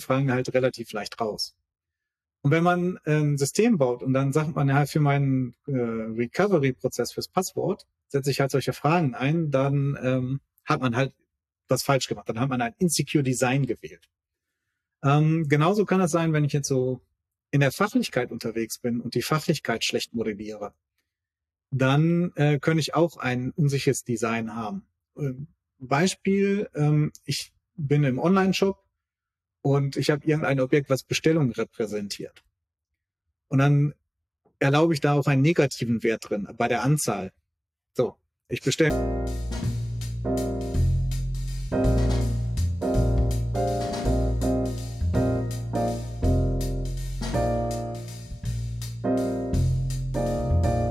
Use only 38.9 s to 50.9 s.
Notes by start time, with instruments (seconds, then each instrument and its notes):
Already playing: upright bass A#1, grand piano G3 C4 F4 A#4 D#5
38.90 closed hi-hat
39.27 open hi-hat
39.51 snare
39.63 upright bass A#1, open hi-hat
40.01 closed hi-hat
40.24 grand piano G3 C4 F4 A#4 D#5
40.37 closed hi-hat
40.61 open hi-hat
40.74 upright bass F1, open hi-hat
41.11 closed hi-hat
41.34 open hi-hat
41.47 open hi-hat
41.71 upright bass G#1, grand piano G3 C4 F4 A#4 D#5
41.84 upright bass A#1, open hi-hat
41.96 snare
42.09 snare
42.21 open hi-hat
42.57 upright bass F2, closed hi-hat
42.81 grand piano G3 C4 F4 A#4 D#5, open hi-hat
42.94 upright bass A#1, open hi-hat
43.18 kick
43.30 closed hi-hat
43.54 grand piano G#3 D4 G4 C5 F5, open hi-hat
43.67 open hi-hat
43.79 snare
43.90 muted upright bass stroke, snare
44.04 upright bass A#1, grand piano G3 C4 F4 A#4 D#5, open hi-hat
44.41 grand piano G3 C4 F4 A#4 D#5, closed hi-hat
44.65 open hi-hat
44.77 open hi-hat
45.01 upright bass F2
45.13 upright bass A#1, grand piano G3 C4 F4 A#4 D#5, open hi-hat
45.50 closed hi-hat
45.73 grand piano F3 A#3 D#4 G#4 D5, open hi-hat
45.88 open hi-hat
46.22 upright bass F1, grand piano G3 C4 F4 A#4 D#5, open hi-hat
46.60 closed hi-hat
46.85 open hi-hat
46.97 open hi-hat
47.21 snare
47.33 upright bass A#1, grand piano F3 A#3 D#4 G#4 D5, open hi-hat
47.70 closed hi-hat
47.94 open hi-hat
48.08 open hi-hat
48.31 muted upright bass stroke
48.43 upright bass A#1, open hi-hat
48.81 closed hi-hat
49.04 grand piano G3 C4 F4 A#4 D#5
49.17 open hi-hat
49.53 upright bass F1, open hi-hat
49.90 closed hi-hat
50.14 grand piano F3 A#3 D#4 G#4 D5, open hi-hat
50.26 open hi-hat
50.38 upright bass C2
50.50 upright bass F2
50.63 upright bass A#1, grand piano F3 A#3 D#4 G#4 D5, open hi-hat